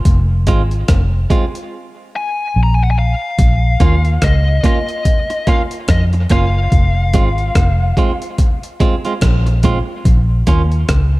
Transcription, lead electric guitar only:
2.16 2.60 G#5 loud
2.63 2.73 A#5 medium
2.74 2.83 G#5 medium
2.84 2.90 F#5 medium
2.91 2.98 G#5 medium
2.99 4.27 F5 medium
4.24 4.65 D#5 medium
4.66 5.49 D#5 medium
5.49 5.60 F5 loud
5.91 6.02 D#5 medium
6.32 7.94 F5 medium

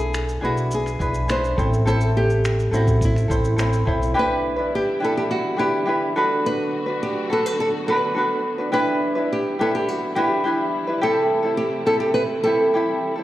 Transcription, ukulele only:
0.00 0.41 D4 medium
0.00 0.42 E4 medium
0.00 0.40 G#4 medium
0.00 0.42 B4 medium
0.41 0.99 D4 medium
0.41 1.01 E4 medium
0.41 0.98 G#4 medium
0.41 1.00 B4 medium
0.99 1.28 D4 medium
0.99 1.29 E4 medium
0.99 1.27 G#4 medium
0.99 1.30 B4 medium
1.28 1.58 D4 medium
1.28 1.58 E4 medium
1.28 1.57 G#4 medium
1.28 1.56 B4 medium
1.57 1.85 C4 medium
1.57 1.86 E4 medium
1.57 1.84 A4 medium
1.57 1.87 C5 medium
1.85 2.71 C4 medium
1.85 2.73 E4 medium
1.85 2.70 A4 medium
1.85 2.73 C5 medium
2.71 3.28 C4 medium
2.71 3.30 E4 medium
2.71 3.27 A4 medium
2.71 3.30 C5 medium
3.28 3.56 C4 medium
3.28 3.57 E4 medium
3.28 3.55 A4 medium
3.28 3.58 C5 medium
3.56 3.85 C4 medium
3.56 3.86 E4 medium
3.56 3.84 A4 medium
3.56 3.87 C5 medium
3.85 4.15 C4 medium
3.85 4.14 E4 medium
3.85 4.15 A4 medium
3.85 4.14 C5 medium
4.14 4.58 D4 medium
4.14 4.57 E4 medium
4.14 4.58 G4 medium
4.14 4.55 B4 medium
4.56 4.99 D4 medium
4.56 5.01 E4 medium
4.56 5.00 B4 medium
5.00 5.58 D4 medium
5.00 5.57 E4 medium
5.00 5.55 G4 medium
5.00 5.59 B4 medium
5.57 5.85 D4 medium
5.57 5.86 E4 medium
5.57 5.84 G4 medium
5.57 5.87 B4 medium
5.86 6.15 D4 medium
5.86 6.16 E4 medium
5.86 6.15 G4 medium
5.86 6.15 B4 medium
6.16 6.89 D4 medium
6.16 6.87 F#4 medium
6.16 6.86 A4 medium
6.16 6.86 B4 medium
6.86 7.30 D4 medium
6.86 7.31 F#4 medium
6.86 7.30 B4 medium
7.30 7.88 D4 medium
7.30 7.88 F#4 medium
7.30 7.85 A4 medium
7.30 7.86 B4 medium
7.87 8.15 D4 medium
7.87 8.15 F#4 medium
7.87 8.13 A4 medium
7.87 8.17 B4 medium
8.15 8.59 D4 medium
8.15 8.58 F#4 medium
8.15 8.58 A4 medium
8.15 8.57 B4 medium
8.58 8.71 D4 soft
8.58 8.72 F#4 medium
8.58 8.72 B4 medium
8.72 9.16 D4 medium
8.72 9.15 E4 medium
8.72 9.15 G4 medium
8.72 9.14 B4 medium
9.15 9.59 D4 soft
9.15 9.59 E4 medium
9.15 9.58 B4 medium
9.59 10.15 D4 medium
9.59 10.17 E4 medium
9.59 10.15 G4 medium
9.59 10.17 B4 medium
10.15 10.44 D4 medium
10.15 10.45 E4 medium
10.15 10.43 G4 medium
10.15 10.46 B4 medium
10.44 10.88 D4 medium
10.44 10.88 E4 medium
10.44 10.87 G4 medium
10.44 10.86 B4 medium
10.87 11.02 D4 soft
10.87 11.02 E4 medium
10.87 11.02 B4 medium
11.01 11.44 C4 medium
11.01 11.43 E4 medium
11.01 11.44 G4 medium
11.01 11.41 A4 medium
11.43 11.86 C4 soft
11.43 11.87 E4 soft
11.43 11.86 A4 medium
11.86 12.44 C4 medium
11.86 12.46 E4 medium
11.86 12.44 G4 medium
11.86 12.45 A4 medium
12.45 12.73 C4 medium
12.45 12.74 E4 medium
12.45 12.73 G4 medium
12.45 12.74 A4 medium
12.74 13.17 C4 medium
12.74 13.16 E4 medium
12.74 13.16 G4 medium
12.74 13.14 A4 medium
13.16 13.23 C4 soft
13.16 13.23 E4 soft
13.16 13.23 A4 medium

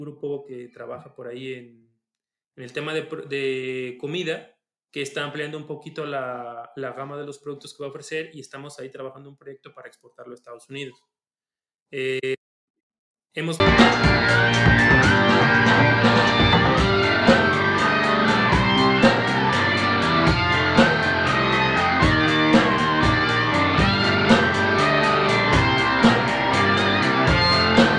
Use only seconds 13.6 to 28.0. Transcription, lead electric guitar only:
13.60 13.80 D5 medium
13.80 14.30 F5 medium
14.29 14.78 G5 loud
14.78 15.02 A5 loud
15.02 16.47 G5 medium
16.02 16.72 D5 medium
16.74 17.26 F5 medium
17.25 17.77 G5 medium
17.74 18.24 D#5 medium
18.24 18.51 D5 medium
18.49 18.98 C5 medium
18.99 19.38 A#4 medium
19.38 19.52 A4 medium
19.49 20.24 D5 medium
20.24 20.77 F5 medium
20.75 21.27 G5 medium
21.25 21.97 D#5 medium
22.00 22.68 D5 medium
22.68 22.97 C5 medium
23.01 23.75 D5 medium
23.75 24.28 F5 medium
24.25 24.78 G5 medium
24.75 25.26 D#5 medium
25.26 25.52 D5 medium
25.49 25.99 C5 medium
26.00 26.52 A#4 medium
26.52 27.26 D5 medium
27.27 27.78 F5 medium
27.75 27.98 G5 medium

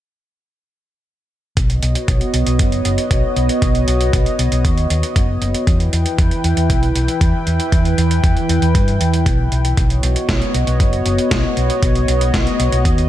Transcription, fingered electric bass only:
1.57 1.79 B1 medium
1.83 1.94 B1 medium
2.08 2.19 B1 medium
2.34 2.45 B1 medium
2.47 2.58 B1 medium
2.85 2.96 F#1 medium
3.11 3.22 B1 medium
3.36 3.48 B1 medium
3.62 3.85 B1 medium
3.88 4.10 B1 medium
4.13 4.25 B1 medium
4.39 4.50 B1 medium
4.52 4.63 B1 medium
4.65 4.87 D#2 medium
4.90 5.01 D#2 medium
5.16 5.38 F#1 medium
5.42 5.53 F#1 medium
5.67 5.90 E2 medium
5.93 6.04 E2 medium
6.19 6.30 E2 loud
6.44 6.55 E2 medium
6.57 6.68 E2 medium
6.70 6.92 B1 loud
6.95 7.07 B1 medium
7.21 7.32 E2 medium
7.47 7.58 E2 medium
7.72 7.95 E2 medium
7.98 8.20 E2 medium
8.24 8.35 E2 loud
8.49 8.60 E2 medium
8.62 8.73 E2 medium
8.75 8.97 G2 medium
9.01 9.23 E2 medium
9.26 9.49 B1 medium
9.52 9.74 B1 medium
9.77 10.00 B1 medium
10.03 10.14 B1 medium
10.29 10.40 B1 medium
10.54 10.66 B1 medium
10.67 10.78 B1 medium
10.80 11.02 F#1 loud
11.06 11.17 F#1 medium
11.31 11.43 B1 medium
11.57 11.68 B1 medium
11.83 12.05 B1 medium
12.08 12.31 B1 medium
12.60 12.71 B1 medium
12.72 12.84 B1 loud
12.85 13.08 D#2 medium

